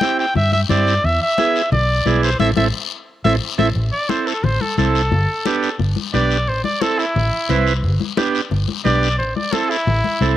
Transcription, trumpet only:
Already playing: G5
0.19 G5
0.37 E5
0.53 E5
0.70 D5
1.05 E5
1.22 E5
1.72 D5
2.24 C5
2.40 E5
2.56 E5
3.24 E5
3.58 E5
3.92 D5
4.09 C5
4.27 A4
4.44 C5
4.61 A4
4.78 A4
6.14 D5
6.48 C5
6.64 D5
6.81 A4
6.99 E4
8.85 D5
9.18 C5
9.36 D5
9.52 A4
9.70 E4

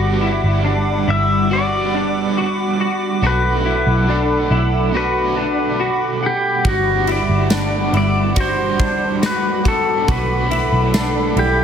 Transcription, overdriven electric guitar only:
Already playing: G3 B3 D4 F#4
1.50 G3 B3 D4
1.54 F#4
3.22 B2 F#3 A3 D4 A4
4.07 F#3 A3 D4 A4
4.92 B2 A3 D4
4.96 A4
6.64 G3 B3 D4 F#4
7.50 G3 B3 D4 F#4
8.35 G3 D4 F#4
9.65 B3 D4 F#4
10.07 B2 F#3 A3 D4 F#4
10.94 A3 D4

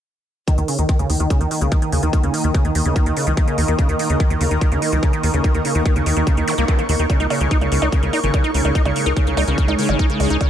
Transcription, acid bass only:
0.48 D#3
0.58 D#3
0.68 C#3
0.79 D#3
0.89 D#3
0.99 C#3
1.10 D#3
1.20 D#3
1.30 C#3
1.41 D#3
1.51 D#3
1.61 C#3
1.72 D#3
1.82 D#3
1.92 C#3
2.03 D#3
2.13 D#3
2.23 C#3
2.34 D#3
2.44 D#3
2.55 C#3
2.65 D#3
2.75 D#3
2.86 C#3
2.96 D#3
3.06 D#3
3.17 C#3
3.27 D#3
3.37 D#3
3.48 C#3
3.58 D#3
3.68 D#3
3.79 C#3
3.89 D#3
3.99 D#3
4.10 C#3
4.20 D#3
4.30 D#3
4.41 C#3
4.51 D#3
4.61 D#3
4.72 C#3
4.82 D#3
4.92 D#3
5.03 C#3
5.13 D#3
5.23 D#3
5.34 C#3
5.44 D#3
5.54 D#3
5.65 C#3
5.75 D#3
5.85 D#3
5.96 C#3
6.06 D#3
6.17 D#3
6.27 C#3
6.37 D#3
6.48 D#3
6.58 A#3
6.68 D#3
6.79 D#3
6.89 D#3
6.99 D#3
7.10 C#3
7.20 D#4
7.30 C#3
7.41 C#3
7.51 D#4
7.61 C#3
7.72 C#3
7.82 D#4
7.92 C#3
8.03 C#3
8.13 D#4
8.23 C#3
8.34 C#3
8.44 D#4
8.54 C#3
8.65 C#3
8.75 D#4
8.85 C#3
8.96 C#3
9.06 D#4
9.16 C#3
9.27 C#3
9.37 D#4
9.48 C#3
9.58 C#3
9.68 D#4
9.79 C#3
9.89 C#3
9.99 D#4
10.10 C#3
10.20 C#3
10.30 D#4
10.41 C#3

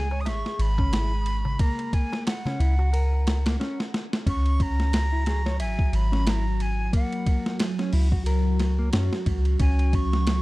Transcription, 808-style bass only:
Already playing: C#2
0.27 G#1
0.59 G#1
2.60 C#2
4.26 C#2
5.60 G#1
5.93 G#1
7.93 C#2
8.93 F#2
9.26 C#2
9.60 C#2

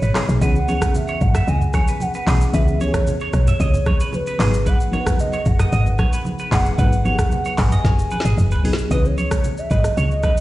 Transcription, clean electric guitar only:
0.03 B4
0.16 G#4
0.42 B4
0.69 C#5
1.09 C#5
1.35 E5
1.48 D#5
1.75 C#5
1.89 B4
2.15 B4
2.28 G#4
2.54 B4
2.81 C#5
3.21 C#5
3.48 E5
3.61 D#5
3.87 C#5
4.01 B4
4.27 B4
4.40 G#4
4.67 B4
4.93 C#5
5.34 C#5
5.60 D#5
5.73 D#5
5.99 C#5
6.13 B4
6.40 B4
6.52 G#4
6.79 B4
7.05 C#5
7.46 C#5
7.72 D#5
7.85 C#5
8.12 B4
8.25 G#4
8.52 B4
8.65 G#4
8.91 D#5
9.18 C#5
9.71 B4
9.98 C#5
10.24 B4

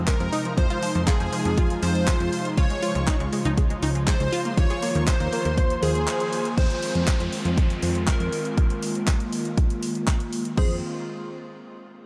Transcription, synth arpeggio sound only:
0.08 F3
0.20 F3
0.33 D#4
0.45 F3
0.58 F3
0.70 F4
0.83 F3
0.95 F3
1.08 F4
1.20 F3
1.33 F3
1.45 F3
1.58 F4
2.58 F4
2.70 G#3
2.83 F4
2.95 G#3
3.08 D#4
3.20 G#3
3.33 G#3
3.45 D#4
3.58 G#3
3.70 G#3
3.83 D#4
3.95 G#3
4.08 G#3
4.20 G#3
4.32 F4
4.45 A#3
4.58 A#3
4.70 G#4
4.83 A#3
4.95 A#3
5.08 C5
5.20 A#3
5.33 A#3
5.45 A#3
5.58 C5
10.58 C5

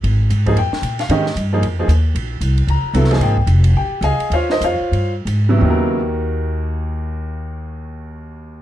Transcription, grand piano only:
0.46 F3 A#3 D#4 G#4
0.58 G5
1.00 F5
1.10 D#3 G#3 C#4 G4 D#5
1.53 F3 A#3 D#4 G#4
1.79 F3 A#3 D#4 G#4
2.70 A#5
2.94 F#3 B3 E4 A4
3.10 F3 A#3 D#4 G#4 G#5
3.23 G5
3.77 G4 G5
4.04 G#4 D#5 F5 G#5
4.33 F4 C5 C#5 F5
4.51 D#4 A#4 C5 D#5
4.64 F4 C5 C#5 F5
5.49 C#3 F#3 B3 E4
5.58 D#2 D#3
5.64 A#3 F#4
5.70 A#4

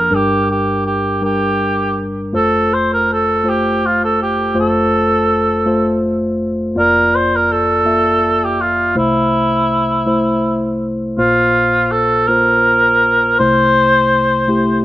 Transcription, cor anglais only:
Already playing: A#4
0.15 G4
0.51 G4
0.86 G4
1.25 G4
2.36 A4
2.74 C5
2.94 A#4
3.13 A4
3.49 G4
3.86 F4
4.04 A4
4.23 G4
4.60 A4
6.79 A#4
7.15 C5
7.36 A#4
7.52 A4
8.44 G4
8.61 F4
8.98 E4
11.19 F4
11.91 A4
12.28 A#4
13.39 C5

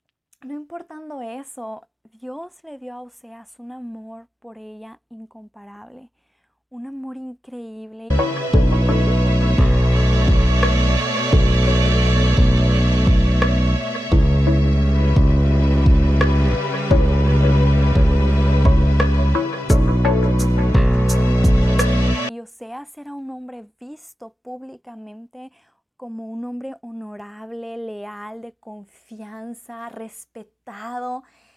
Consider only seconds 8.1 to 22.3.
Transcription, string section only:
Already playing: C#3 G3 B4 E5
8.54 B2
8.69 C#5
8.84 A3
9.96 D5
14.12 C#3
14.63 G3
14.91 B4
19.69 B2
20.08 A3
20.58 C#5
21.08 E5
21.43 D5

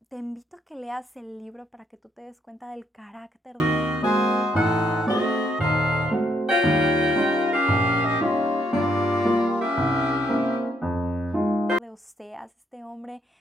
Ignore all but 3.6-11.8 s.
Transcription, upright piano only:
Already playing: D#2 D#3
4.02 G#3 A#3 C4 F#4
4.54 A1 A2
5.07 A3 C4 F#4
5.59 D#1
6.11 A3 C4 F#4
6.63 D#2 G3
7.16 G3 C#4 D#4 F4
7.68 A#1
8.20 G3 C#4 D#4 F4
8.73 G2
9.25 G3 A#3 F4
9.77 C2
10.29 A#3 C4 C#4 E4
10.82 F2
11.33 G#3 D#4 F4

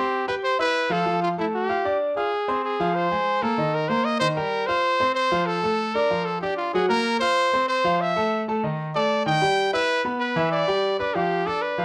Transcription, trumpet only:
Already playing: G4
0.28 B4
0.44 C5
0.60 B4
0.92 A4
1.23 F4
1.39 E4
1.55 G4
2.16 G#4
2.65 G#4
2.95 C5
3.42 A4
3.74 A#4
3.89 C5
4.05 D#5
4.20 C5
4.36 A#4
4.67 C5
5.15 C5
5.46 A4
5.95 A#4
6.25 A4
6.42 G4
6.57 F4
6.73 G#4
6.89 A#4
7.20 C5
7.68 C5
8.01 E5
8.95 D5
9.26 G5
9.73 B4
10.20 B4
10.52 D5
10.99 B4
11.15 G4
11.46 A4
11.62 B4

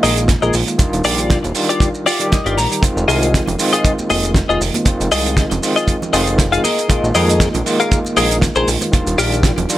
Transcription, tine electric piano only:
Already playing: D#3 G#3 A#3 F4
0.78 D#3 G3 D4 F4
1.55 D#3 G3 D4 F4
2.19 D#3 G3 G4
2.82 D#3 G#3 C4 F4
3.58 D#3 G#3 C4 F4
4.85 D#3 G#3 C4 F4
5.62 D#3 G#3 C4 F4
6.13 D#3 G#3 C4 F4
6.88 D#3 G#3 A#3 F4
7.65 D#3 G#3 A#3 F4
8.92 D#3 G3 D4 F4
9.69 D#3 G3 D4 F4

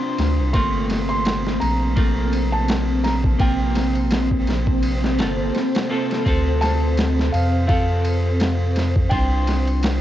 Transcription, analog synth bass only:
0.19 D2
0.39 C2
0.54 G1
1.62 A#1
4.48 A#1
5.19 G1
6.27 D2
7.34 F2
9.12 C2

